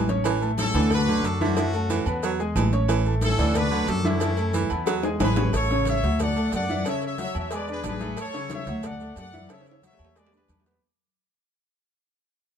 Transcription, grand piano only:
0.09 C#4 C#5 C#6
0.41 A3 A4 A5
0.74 D3 D4 D5
1.07 F#3 F#4 F#5
1.41 E3 E4 E5
1.58 E3 E4 E5
1.74 A3 A4 A5
2.07 B3 B4 B5
2.39 G#3 G#4 G#5
2.73 C#4 C#5 C#6
3.06 A3 A4 A5
3.39 D3 D4 D5
3.72 F#3 F#4 F#5
4.05 E3 E4 E5
4.21 E3 E4 E5
4.37 A3 A4 A5
4.70 B3 B4 B5
5.04 G#3 G#4 G#5
5.37 C#4 C#5 C#6
5.71 C#3 C#4 C#5
6.04 F#3 F#4 F#5
6.36 A3 A4 A5
6.69 E3 E4 E5
6.86 C#3 C#4 C#5
7.19 F#3 F#4 F#5
7.51 G#3 G#4 G#5
7.68 D4 D5 D6
8.01 A3 A4 A5
8.34 C#3 C#4 C#5
8.67 F#3 F#4 F#5
9.01 A3 A4 A5
9.33 E3 E4 E5
9.50 C#3 C#4 C#5
9.83 F#3 F#4 F#5
10.16 G#3 G#4 G#5
10.32 D4 D5 D6
10.66 B3 B4 B5

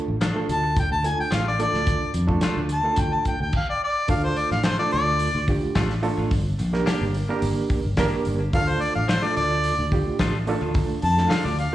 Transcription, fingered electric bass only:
0.08 A1
0.49 D2
0.91 D2
1.32 A1
1.73 D2
2.14 F2
2.57 D2
2.98 D2
3.26 muted fingered electric bass stroke
3.40 D2
4.09 D2
4.51 A1
4.94 D2
5.35 D2
5.75 A1
6.18 A1
6.32 G1
6.60 A#1
7.01 G1
7.42 G1
7.85 G1
8.27 G1
8.54 D2
8.96 A1
9.37 D2
9.79 D2
10.20 A1
10.61 D2
11.03 F2
11.45 D2

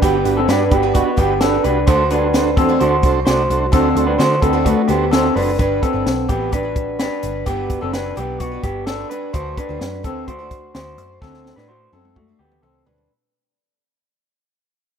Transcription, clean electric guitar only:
0.02 B3 G4
0.37 C4 A4
0.49 D4 B4
0.72 B3 G4
0.95 B3 F#4
1.18 B3 G4
1.41 D4 A4
1.64 D4 B4
1.87 F#4 C5
2.11 D4 B4
2.57 C4 A4
2.80 F#4 C5
3.25 F#4 C5
3.72 C4 A4
4.07 D4 B4
4.18 F#4 C5
4.42 C4 A4
4.65 A3 F#4
4.88 B3 G4
5.11 C4 A4
5.36 D4 B4
5.59 D4 B4
5.82 C4 A4
6.29 B3 G4
6.53 D4 B4
7.00 D4 B4
7.46 B3 G4
7.82 C4 A4
7.93 D4 B4
8.17 B3 G4
8.40 B3 F#4
8.64 B3 G4
8.86 D4 A4
9.10 D4 B4
9.33 F#4 C5
9.58 D4 B4
10.05 C4 A4
10.28 F#4 C5
10.75 F#4 C5
11.22 C4 A4
11.56 D4 B4
11.68 F#4 C5
11.93 C4 A4
12.16 A3 F#4
12.39 B3 G4
12.62 C4 A4
12.86 D4 B4

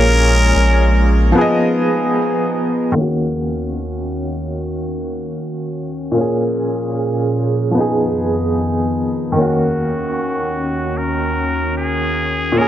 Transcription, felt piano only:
Already playing: A#2 A#3 G#4 C#5
1.32 F3 B3
1.38 G#4 D#5
2.92 D#3 A#3
2.98 C#4 F#4
6.12 A#2 A#3
6.17 C#4 G#4
7.71 F3 B3
7.77 D#4 G#4
9.32 D#3 A#3
9.38 C#4 F#4
12.52 A#2 A#3
12.58 C#4 G#4

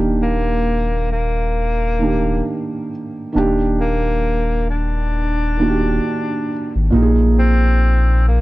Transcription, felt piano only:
Already playing: D#3 A#3 D4 G4
1.99 D#3 A#3 D4
2.04 G4
3.33 D#3 A#3 D4
3.38 G4
5.57 D#3 A#3 D4
5.63 F#4
5.69 G4
6.90 A#2 A#3 D#4
6.96 G4
7.02 G#4

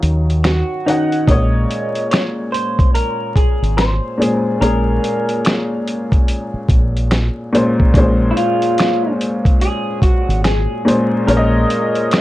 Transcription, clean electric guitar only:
0.45 F#4
0.86 D#4
1.28 D#5
2.11 C#5
2.52 C5
2.94 A#4
3.36 G#4
3.77 C5
4.61 A#4
8.31 E4
8.37 F4
9.62 G#4
10.03 F#4
10.44 G#4
11.28 A#4

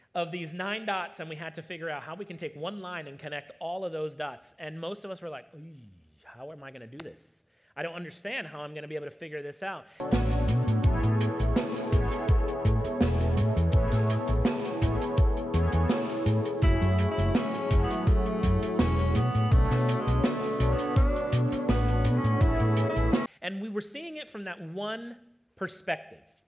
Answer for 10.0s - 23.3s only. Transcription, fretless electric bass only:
10.12 A1
10.48 B2
10.67 A2
10.84 A1
11.03 A2
11.40 A1
11.93 A1
12.65 A2
12.84 muted fretless electric bass stroke
13.01 E1
13.37 A2
13.56 E2
13.73 A1
13.92 A2
14.29 A1
14.82 A1
15.54 E2
15.73 E2
16.26 A2
16.62 F#1
16.82 F#2
17.18 F#1
17.71 F#1
18.43 F#2
18.62 muted fretless electric bass stroke
18.79 E1
19.15 B2
19.35 A2
19.52 B1
19.71 B2
20.07 B1
20.60 B1
21.33 B2
21.52 muted fretless electric bass stroke
21.69 A1
22.05 B2
22.24 A2
22.41 A1
22.60 A2
22.96 A1

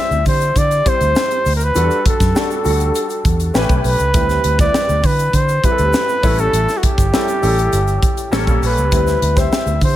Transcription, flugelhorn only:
Already playing: E5
0.28 C5
0.58 D5
0.88 C5
1.56 A#4
1.64 B4
2.08 A4
3.86 B4
4.60 D5
5.06 B4
5.35 C5
5.65 B4
6.40 A4
6.77 F#4
6.85 G4
8.65 B4
9.39 E5
9.84 C5

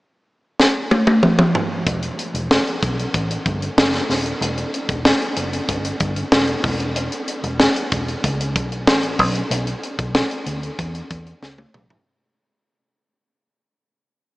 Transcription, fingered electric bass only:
1.87 E1
2.34 E1
2.83 B1
3.14 A1
3.46 G1
3.77 F#1
4.09 D#1
4.41 E1
4.89 E1
5.37 F#1
5.69 G1
6.00 G1
6.32 E1
6.64 E1
7.43 E1
7.92 E1
8.24 C#2
8.56 B1
8.87 A1
9.19 B1
9.51 B1
9.99 B1
10.46 D2
10.79 E2
11.11 E2
11.42 C#2
11.74 A#1

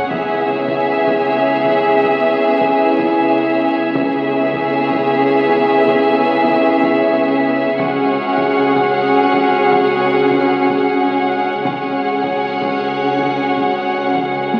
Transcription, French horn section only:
0.09 B3 E4
3.93 B3 E4
7.79 G#3 F#4
11.63 G#3 F#4

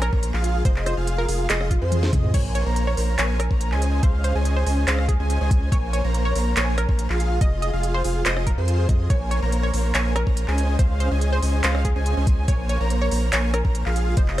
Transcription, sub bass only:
Already playing: A#1
0.13 A#1
0.34 A#1
0.65 F1
0.97 F1
1.28 F1
1.49 F1
1.82 F2
2.13 F2
2.34 A#1
2.66 A#1
2.97 A#1
3.19 A#1
3.51 A#1
3.72 C#2
4.03 C#2
4.35 C#2
4.66 C#2
4.87 C#2
5.20 C#2
5.41 C#2
5.72 A#1
6.04 A#1
6.35 A#1
6.57 A#1
6.89 A#1
7.10 A#1
7.41 F1
7.73 F1
8.05 F1
8.26 F1
8.58 F2
8.89 F2
9.10 A#1
9.42 A#1
9.74 A#1
9.95 A#1
10.27 A#1
10.48 C#2
10.79 C#2
11.11 C#2
11.42 C#2
11.64 C#2
11.96 C#2
12.17 C#2
12.48 A#1
12.80 A#1
13.12 A#1
13.33 A#1
13.65 A#1
13.86 A#1
14.17 F1

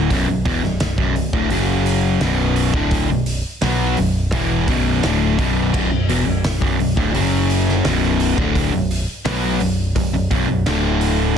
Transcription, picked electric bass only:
0.10 B0
0.28 B0
0.46 E1
0.64 B0
0.98 B0
1.16 B0
1.33 D1
1.51 F#1
2.22 B0
2.73 D1
3.10 B0
3.63 B1
3.98 B0
4.32 E1
4.68 B0
5.03 D1
5.38 B0
5.74 B0
5.92 B0
6.09 E1
6.26 B0
6.61 B0
6.79 B0
6.97 D1
7.14 F#1
7.85 B0
8.38 D1
8.72 B0
9.26 B1
9.61 B0
9.95 B0
10.14 B0
10.31 B0
10.48 B0
10.66 D1

